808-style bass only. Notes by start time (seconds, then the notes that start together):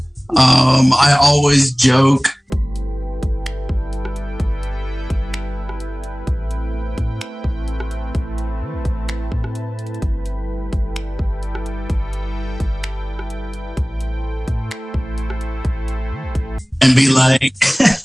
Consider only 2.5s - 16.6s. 2.52 G1
3.23 G1
3.69 G1
4.40 G1
5.10 G1
6.27 A1
6.98 A2
7.44 A1
8.15 A1
8.62 E3
8.73 A1
8.85 A1
9.32 A2
10.02 G1
10.73 G1
11.19 G1
11.90 G1
12.60 G1
13.77 A1
14.48 A2
14.94 A1
15.65 A1
16.12 E3
16.23 A1
16.35 A1